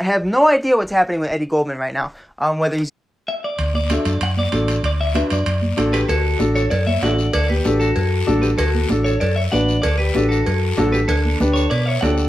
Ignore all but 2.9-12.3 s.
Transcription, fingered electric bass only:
3.59 D2
4.06 F#2
4.21 F#2
4.53 A1
4.83 D2
5.31 F#2
5.46 F#2
5.77 A1
6.09 D2
6.40 A1
6.71 F#2
7.03 A1
7.34 D2
7.66 A1
7.96 F#2
8.27 A1
8.58 D2
8.90 A1
9.21 F#2
9.52 A1
9.84 D2
10.16 A1
10.47 F#2
10.78 A1
11.08 D2
11.41 D2
11.71 B2
12.03 D2

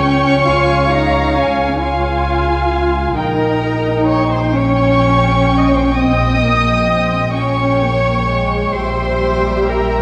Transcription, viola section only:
Already playing: C#4
0.46 F4
0.92 D#4
1.36 C#4
1.81 F4
3.17 D#4
4.54 C#4
5.94 C4
6.41 A#3
6.87 C4
7.34 C#4
7.81 A#3
8.27 G#3
8.76 G3

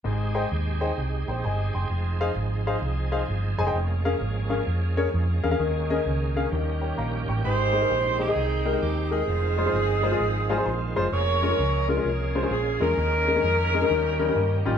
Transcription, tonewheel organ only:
0.04 G#3 C4 D#4 G4 G#4
1.90 F3
3.75 A#3 C#4
5.60 D#3 A#3 C#4
6.51 G3 G4
7.43 D#3 G#3 C4 G5
9.28 F3 F4
11.12 F3 G#3 A#3 C#4 G#4
12.98 D#3 A#3
13.88 G3 A#3 G4

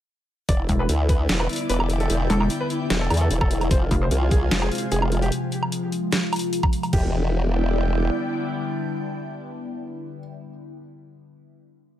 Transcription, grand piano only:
0.49 D5
0.59 E4
0.69 E4
0.79 B4
0.89 E4
1.00 E4
1.09 B4
1.20 E4
1.29 E4
1.40 B4
1.49 E4
1.60 E4
1.70 B4
1.80 E4
1.90 E4
2.00 A4
2.10 E4
2.20 E4
2.30 A4
2.40 E4
2.50 E4
2.60 B4
2.70 E4
2.81 E4
2.90 E4
3.01 A4
3.10 E4
3.21 A4
3.30 E4
3.41 A4
3.51 E4
3.61 E4
3.71 C5
3.81 F4
3.91 F4
4.01 C5
4.11 F4
4.22 F4
4.31 G#4
4.42 F4
4.51 F4
4.62 G#4
4.72 F4
4.82 F4
4.92 G#4
5.02 F4
5.12 F4
5.22 G4
6.93 G4

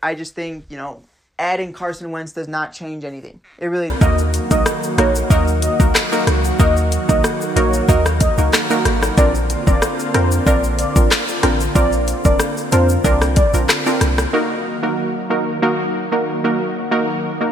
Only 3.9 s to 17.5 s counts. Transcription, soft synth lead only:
4.01 D#5
4.51 D#5
4.98 C#5
5.31 D#5
5.63 D#5
6.59 D#5
7.09 D#5
7.56 C#5
7.88 D#5
8.20 D#5
9.17 D5
9.67 D5
10.14 C5
10.46 D5
10.78 D5
11.75 D5
12.25 D5
12.72 C5
13.05 D5
13.36 D5

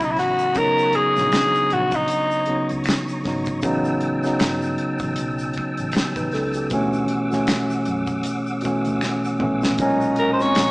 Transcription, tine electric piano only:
Already playing: C#3 F#3 B3 C#4
0.55 C#3 F#3 B3 D#4
1.15 C#3 F#3 B3 D4
1.25 D#4
2.47 C#3 F#3 B3 D#4
3.24 C#3 F#3 B3 D#4
3.63 C#3 F#3 B3 D#4
4.23 C#3 F#3 B3 D#4
5.95 B3 G4
6.17 D#4 B4
6.33 C#4 A4
6.55 B3 G4
6.70 B2 E3 A3 C#4
7.30 B2 E3 A3 C#4
8.62 B2 E3 A3 C#4
9.39 E3 A3 B3 C#4
9.78 A#2 D#3 G#3 C#4
10.38 A#2 D#3 G#3 C4
10.48 C#4

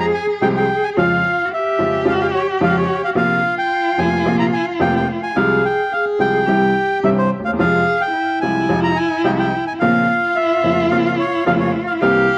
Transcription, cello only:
Already playing: G#4
0.97 F4
1.45 F#4
1.52 G4
3.17 F4
5.35 G#4
5.91 G#4
6.46 G4
7.58 G#4
8.12 E4
9.72 E4
9.79 F4
12.01 G4

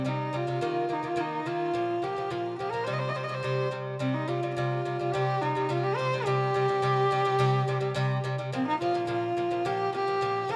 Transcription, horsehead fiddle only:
0.08 D#4
0.36 F4
0.93 D#4
1.08 F4
1.20 D#4
1.46 F4
2.03 G4
2.31 F4
2.58 G4
2.71 A#4
2.84 C5
2.93 D#5
2.99 C5
3.09 D#5
3.16 C5
3.23 D#5
3.34 C5
4.00 C4
4.14 D#4
4.27 F4
4.54 F4
5.12 G4
5.42 D#4
5.70 F4
5.83 G4
5.96 C5
6.25 G4
8.54 C4
8.67 D#4
8.80 F4
9.08 F4
9.66 G4
9.95 G4
10.52 A#4

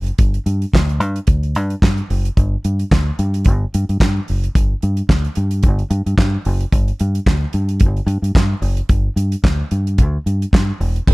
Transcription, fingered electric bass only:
Already playing: F#1
0.19 G1
0.46 G2
0.74 D2
1.00 G2
1.28 D2
1.56 G2
1.82 G2
2.10 F#1
2.37 G1
2.65 G2
2.92 D2
3.19 G2
3.46 G1
3.74 G2
3.89 G2
4.01 G2
4.30 F#1
4.56 G1
4.83 G2
5.09 D2
5.37 G2
5.64 G1
5.90 G2
6.06 G2
6.18 G2
6.46 F#1
6.73 G1
7.01 G2
7.27 D2
7.54 G2
7.81 G1
8.06 G2
8.22 G2
8.35 G2
8.62 F#1
8.89 G1
9.16 G2
9.44 D2
9.71 G2
9.99 D2
10.26 G2
10.53 G2
10.80 E1
11.08 F1

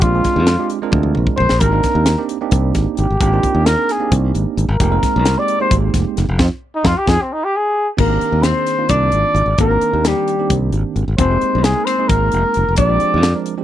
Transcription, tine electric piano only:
0.02 G#3 C4 D4 F4 G4
0.14 G#3 C4 D4 F4 G#4
0.59 G#3 C4 D4 F4 G4
0.82 G#3 C4 D4 F4 A#4
1.60 A#3 C4 D4 D#4 G4
1.72 A#3 C4 D4 D#4 A#4
2.18 A#3 C4 D4 D#4 G4
2.41 A#3 C4 D4 D#4 G4
3.21 A#3 C4 D4 D#4 F4
3.32 A#3 C4 D4 D#4 F4
3.77 A#3 C4 D4 D#4 G#4
4.00 A#3 C4 D4 D#4 G4
4.80 G#3 A#3 C4 D#4 G4
4.91 G#3 A#3 C4 D#4 A#4
5.37 G#3 A#3 C4 D#4 G4
5.60 G#3 A#3 C4 D#4 G4
6.38 C4 D#4 F4
6.84 C4 D#4 F4
7.06 C4 D#4 F4
7.97 D#3 A#3 C4 D4 G4
8.08 D#3 A#3 C4 D4 G4
8.56 D#3 A#3 C4 D4 G#4
8.78 D#3 A#3 C4 D4 F4
9.59 D#3 A#3 C4 D4 G4
9.70 D#3 A#3 C4 D4 A#4
10.16 D#3 A#3 C4 D4 G4
10.39 D#3 A#3 C4 D4 G4
11.18 G#3 A#3 C4 D#4 G4
11.30 G#3 A#3 C4 D#4 G4
11.75 G#3 A#3 C4 D#4 A#4
11.98 G#3 A#3 C4 D#4 G#4
12.77 F3 G#3 C4 D4 G4
12.88 F3 G#3 C4 D4 G4
13.35 F3 G#3 C4 D4 A#4
13.57 F3 G#3 C4 D4 G4

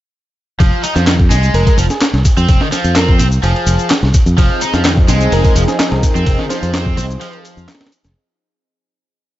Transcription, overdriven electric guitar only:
0.60 F3
0.83 D#4
0.96 F3
1.07 D#3
1.30 G#3
1.78 F3
2.38 C4
2.61 D#3
2.73 F3
2.96 C4
3.20 C4
3.43 F3
4.38 F3
4.62 D#4
4.74 F3
4.85 D#3
5.09 G#3
5.56 F3
6.16 C4
6.39 D#3
6.50 F3
6.74 C4
6.97 C4
7.21 F3

